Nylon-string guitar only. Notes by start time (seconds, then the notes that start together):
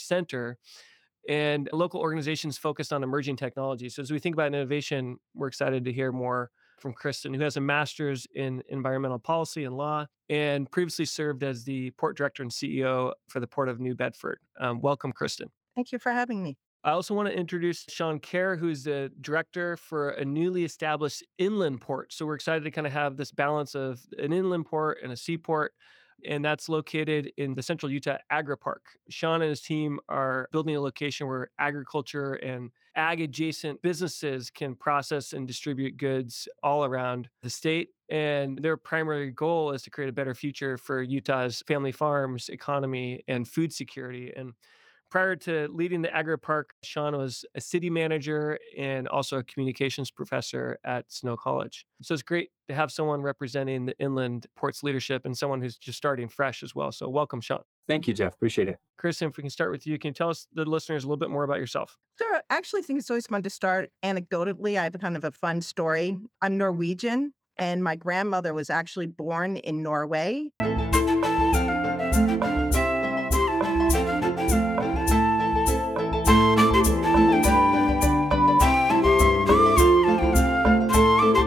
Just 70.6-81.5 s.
Already playing: A2
70.64 E3
70.93 E4
71.23 E3
71.53 F2
71.84 C3
72.14 A3
72.44 C3
72.74 C3
73.03 G3
73.32 G4
73.61 G3
73.92 F2
74.21 C3
74.50 A3
74.80 C3
75.09 A2
75.39 E3
75.68 C4
75.97 E3
76.27 A2
76.56 A3 C4 E4
76.86 E2
77.15 A3 C4 E4
77.45 G2
77.73 G3 B3 D4
78.04 D3
78.32 G3 B3 D4
78.62 C3
78.90 G3 C4 E4
79.20 G2
79.48 G3 C4 E4
79.78 F2
80.06 A3 C4 F4
80.35 C3
80.64 A3 C4 F4
80.94 A2
81.21 A3 C4 E4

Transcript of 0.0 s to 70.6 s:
Center and local organizations focused on emerging technologies. So as we think about innovation, we're excited to hear more from Kristin, who has a master's in environmental policy and law and previously served as the port director and CEO for the Port of New Bedford. Um, welcome, Kristin. Thank you for having me. I also want to introduce Shaun Kjar, who's the director for a newly established inland port. So we're excited to kind of have this balance of an inland port and a seaport and that's located in the Central Utah Agri Park. Shaun and his team are building a location where agriculture and ag adjacent businesses can process and distribute goods all around the state. And their primary goal is to create a better future for Utah's family farms, economy, and food security. And Prior to leading the Agri Park, Shaun was a city manager and also a communications professor at Snow College. So it's great to have someone representing the inland ports leadership and someone who's just starting fresh as well. So welcome, Shaun. Thank you, Jeff. Appreciate it. Kristin, if we can start with you, can you tell us, the listeners, a little bit more about yourself? Sure. I actually think it's always fun to start anecdotally. I have a kind of a fun story. I'm Norwegian, and my grandmother was actually born in Norway,